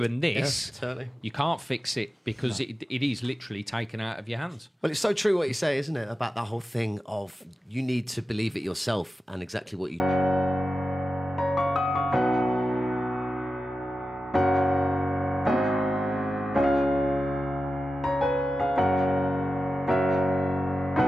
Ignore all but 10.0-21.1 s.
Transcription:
Already playing: F#1 F#2 C#4 F#4 A#4 F#5
11.38 C#5 A#5
11.57 F5 C#6
11.76 F#5 D#6
11.95 F5 C#6
12.12 B1 B2 D#4 F#4 B4 F#5
14.34 F#1 F#2 C#4 F#4 A#4 F#5
15.45 G#1 G#2 B3 F#4 G#4 D#5
15.52 C4
16.55 C#2 C#3 C#4 F4 G#4 D#5
16.64 F5
18.04 C#5 A#5
18.21 B4 G#5
18.60 G#4 F5
18.76 F#1 F#2 C#4 F#4 A#4 F#5
19.88 F#1 F#2 C#4 F#4 A#4 E5
20.96 B1 B2 D#4 F#4 B4 F#5

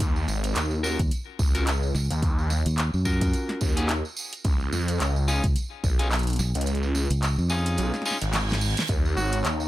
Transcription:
0.00 D#2, kick, closed hi-hat, tambourine
0.16 tambourine
0.28 G#1, snare, tambourine
0.44 closed hi-hat, tambourine
0.55 D#2, clap, closed hi-hat, tambourine
0.71 tambourine
0.83 C#4 F4 F#4 A#4, tambourine
0.99 D#2, kick, closed hi-hat, tambourine
1.11 closed hi-hat, tambourine
1.39 C#2, kick, tambourine
1.55 C#4 F4 F#4 A#4, closed hi-hat, tambourine
1.67 clap, closed hi-hat, tambourine
1.83 tambourine
1.95 C#2, snare, tambourine
2.10 D#2, closed hi-hat, tambourine
2.23 kick, closed hi-hat, tambourine
2.39 tambourine
2.50 snare, tambourine
2.66 D#2, closed hi-hat, tambourine
2.78 clap, closed hi-hat, tambourine
2.94 F#2, tambourine
3.05 C#4 F4 F#4 A#4, kick, tambourine
3.21 kick, closed hi-hat, tambourine
3.33 closed hi-hat, tambourine
3.49 snare
3.61 D#2, kick, tambourine
3.77 C#4 F4 F#4 G#4, closed hi-hat, tambourine
3.88 clap, closed hi-hat, tambourine
4.05 tambourine
4.17 tambourine
4.33 closed hi-hat, tambourine
4.44 C#2, kick, closed hi-hat, tambourine
4.60 tambourine
4.72 F2, snare, tambourine
4.88 closed hi-hat, tambourine
5.00 C#2, clap, closed hi-hat, tambourine
5.16 tambourine
5.28 C#4 D#4 F4 G#4, tambourine
5.43 C#2, kick, closed hi-hat, tambourine
5.56 closed hi-hat, tambourine
5.84 B1, kick, tambourine
5.99 C#4 D#4 F4 G#4, closed hi-hat, tambourine
6.11 clap, closed hi-hat, tambourine
6.15 closed hi-hat
6.19 closed hi-hat
6.23 closed hi-hat
6.27 closed hi-hat, tambourine
6.30 closed hi-hat
6.33 closed hi-hat
6.36 B1, snare, closed hi-hat, tambourine
6.54 C#2, closed hi-hat, tambourine
6.61 closed hi-hat
6.66 closed hi-hat, tambourine
6.75 closed hi-hat
6.83 tambourine
6.95 snare, tambourine
7.10 C#2, closed hi-hat, tambourine
7.23 clap, closed hi-hat, tambourine
7.38 F2, tambourine
7.50 C#4 D#4 F4 G#4, clap, tambourine
7.66 closed hi-hat, tambourine
7.77 B1, closed hi-hat, tambourine, reverse cymbal
7.94 snare, tambourine
8.02 F4 G#4, snare, tambourine
8.06 C#4 D#4
8.11 snare
8.21 G#1, closed hi-hat, tambourine
8.33 snare, clap, closed hi-hat, tambourine
8.49 snare, tambourine
8.61 tambourine
8.77 snare, closed hi-hat, tambourine
8.88 D#2 D#4 C#5 A#5, kick, closed hi-hat, tambourine
9.05 tambourine
9.17 G#1 F#4, snare, tambourine
9.32 closed hi-hat, tambourine
9.45 D#2, clap, closed hi-hat, tambourine
9.60 tambourine

